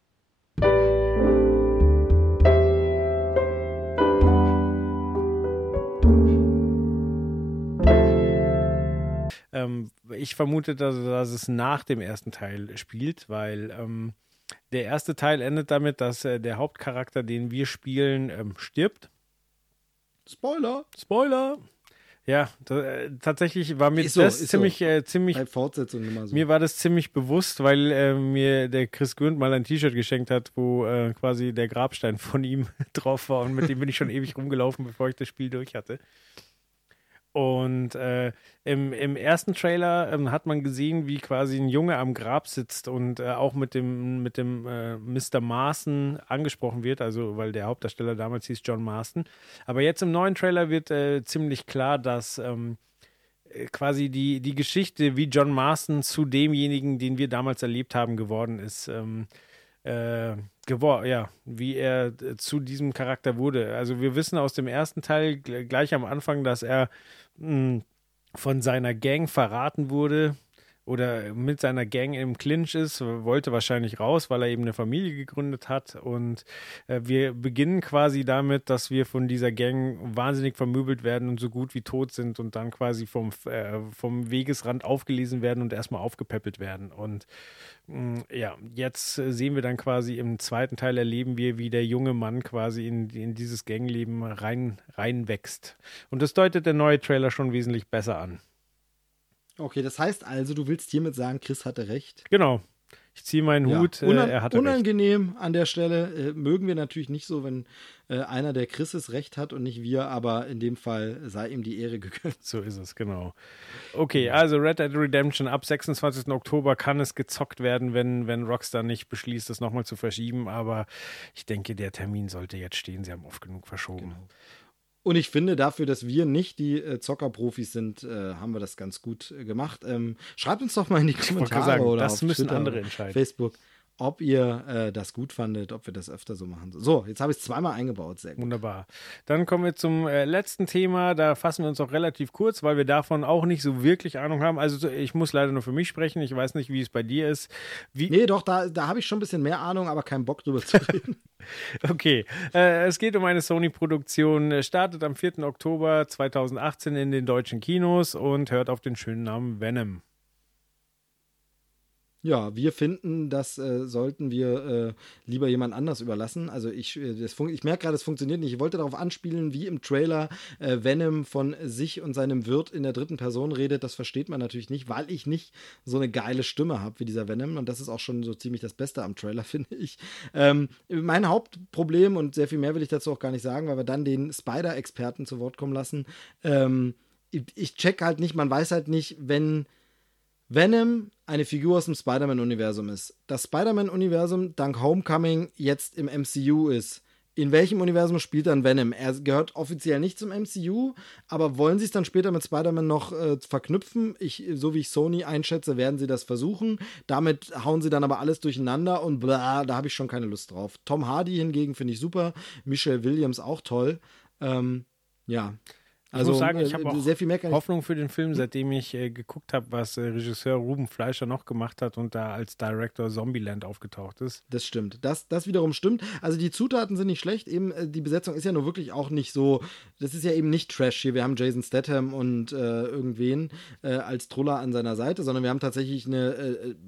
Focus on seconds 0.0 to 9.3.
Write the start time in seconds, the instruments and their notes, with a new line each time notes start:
0.58 upright bass A1
0.62 grand piano G4 B4 D5
1.16 grand piano A3 C4
1.24 grand piano D4 G4
1.80 upright bass D2
2.10 upright bass E2
2.40 upright bass E2
2.45 grand piano G4 C5 E5
3.36 grand piano C5
3.98 grand piano D4 G4 B4
4.21 upright bass E2, grand piano G3 B3
4.25 grand piano D4 F#5
5.15 grand piano G4
5.44 grand piano B4
5.74 grand piano C#5, muted upright bass stroke
6.03 upright bass D#2, grand piano A3 A#3 C#4
6.08 grand piano G4
7.80 upright bass D2, grand piano F3
7.84 grand piano C3 A3 E5
7.89 grand piano F4 A4 C5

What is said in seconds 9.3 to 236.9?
Ähm, ich vermute, dass, dass es nach dem ersten Teil spielt, weil ähm, der erste Teil endet damit, dass äh, der Hauptcharakter, den wir spielen, ähm, stirbt. Spoiler! Spoiler! Ja, da, äh, tatsächlich war mir Ist so, das so. ziemlich, äh, ziemlich, Bei Fortsetzungen immer so. mir war das ziemlich bewusst, weil äh, mir der Chris Gründ mal ein T-Shirt geschenkt hat, wo äh, quasi der Grabstein von ihm drauf war und mit dem bin ich schon ewig rumgelaufen, bevor ich das Spiel durch hatte. Und äh, im, im ersten Trailer ähm, hat man gesehen, wie quasi ein Junge am Grab sitzt und äh, auch mit dem, mit dem äh, Mr. Marston angesprochen wird, also weil der Hauptdarsteller damals hieß John Marston. Aber jetzt im neuen Trailer wird äh, ziemlich klar, dass ähm, äh, quasi die, die Geschichte, wie John Marston zu demjenigen, den wir damals erlebt haben, geworden ist. Ähm, äh, gewor ja, wie er äh, zu diesem Charakter wurde. Also wir wissen aus dem ersten Teil gl- gleich am Anfang, dass er mh, von seiner Gang verraten wurde oder mit seiner Gang im Clinch ist, wollte wahrscheinlich raus, weil er eben eine Familie gegründet hat. Und äh, wir beginnen quasi damit, dass wir von dieser Gang wahnsinnig vermöbelt werden und so gut wie tot sind und dann quasi vom, äh, vom Wegesrand aufgelesen werden und erstmal aufgepäppelt werden. Und mh, ja, jetzt sehen wir dann quasi im zweiten Teil erleben wir, wie der junge Mann quasi in, in dieses Gangleben rein, reinwächst. Und das deutet der neue Trailer schon wesentlich besser an. Okay, das heißt also, du willst hiermit sagen, Chris hatte recht. Genau. Ich ziehe meinen Ja, Hut, äh, er hatte recht. unangenehm an der Stelle. Äh, mögen wir natürlich nicht so, wenn äh, einer der Chrises recht hat und nicht wir, aber in dem Fall sei ihm die Ehre gegönnt. So ist es, genau. Okay, also Red Dead Redemption ab 26. Oktober kann es gezockt werden, wenn, wenn Rockstar nicht beschließt, das nochmal zu verschieben. Aber ich denke, der Termin sollte jetzt stehen. Sie haben oft genug verschoben. Genau. Und ich finde, dafür, dass wir nicht die äh, Zockerprofis sind, äh, haben wir das ganz gut äh, gemacht. Ähm, schreibt uns doch mal in die Kommentare sagen, oder das auf müssen Twitter andere entscheiden. Facebook, ob ihr äh, das gut fandet, ob wir das öfter so machen. So, jetzt habe ich es zweimal eingebaut. Sehr gut. Wunderbar. Dann kommen wir zum äh, letzten Thema. Da fassen wir uns auch relativ kurz, weil wir davon auch nicht so wirklich Ahnung haben. Also so, ich muss leider nur für mich sprechen. Ich weiß nicht, wie es bei dir ist. Wie, Nee, doch, da, da habe ich schon ein bisschen mehr Ahnung, aber keinen Bock drüber zu reden. Okay, äh, es geht um eine Sony-Produktion, startet am 4. Oktober 2018 in den deutschen Kinos und hört auf den schönen Namen Venom. Ja, wir finden, das äh, sollten wir äh, lieber jemand anders überlassen. Also ich, äh, ich merke gerade, es funktioniert nicht. Ich wollte darauf anspielen, wie im Trailer äh, Venom von sich und seinem Wirt in der dritten Person redet. Das versteht man natürlich nicht, weil ich nicht so eine geile Stimme habe wie dieser Venom. Und das ist auch schon so ziemlich das Beste am Trailer, finde ich. Ähm, mein Hauptproblem, und sehr viel mehr will ich dazu auch gar nicht sagen, weil wir dann den Spider-Experten zu Wort kommen lassen. Ähm, ich check halt nicht, man weiß halt nicht, wenn Venom eine Figur aus dem Spider-Man-Universum ist, das Spider-Man-Universum dank Homecoming jetzt im MCU ist. In welchem Universum spielt dann Venom? Er gehört offiziell nicht zum MCU, aber wollen sie es dann später mit Spider-Man noch äh, verknüpfen? Ich, so wie ich Sony einschätze, werden sie das versuchen. Damit hauen sie dann aber alles durcheinander und bla, da habe ich schon keine Lust drauf. Tom Hardy hingegen finde ich super, Michelle Williams auch toll. Ähm, ja. Ich Also muss sagen, ich äh, habe auch sehr viel mehr ich Hoffnung für den Film, seitdem ich äh, geguckt habe, was äh, Regisseur Ruben Fleischer noch gemacht hat und da als Director Zombieland aufgetaucht ist. Das stimmt. Das, das wiederum stimmt. Also die Zutaten sind nicht schlecht. Eben äh, die Besetzung ist ja nur wirklich auch nicht so. Das ist ja eben nicht Trash hier. Wir haben Jason Statham und äh, irgendwen äh, als Truller an seiner Seite, sondern wir haben tatsächlich eine.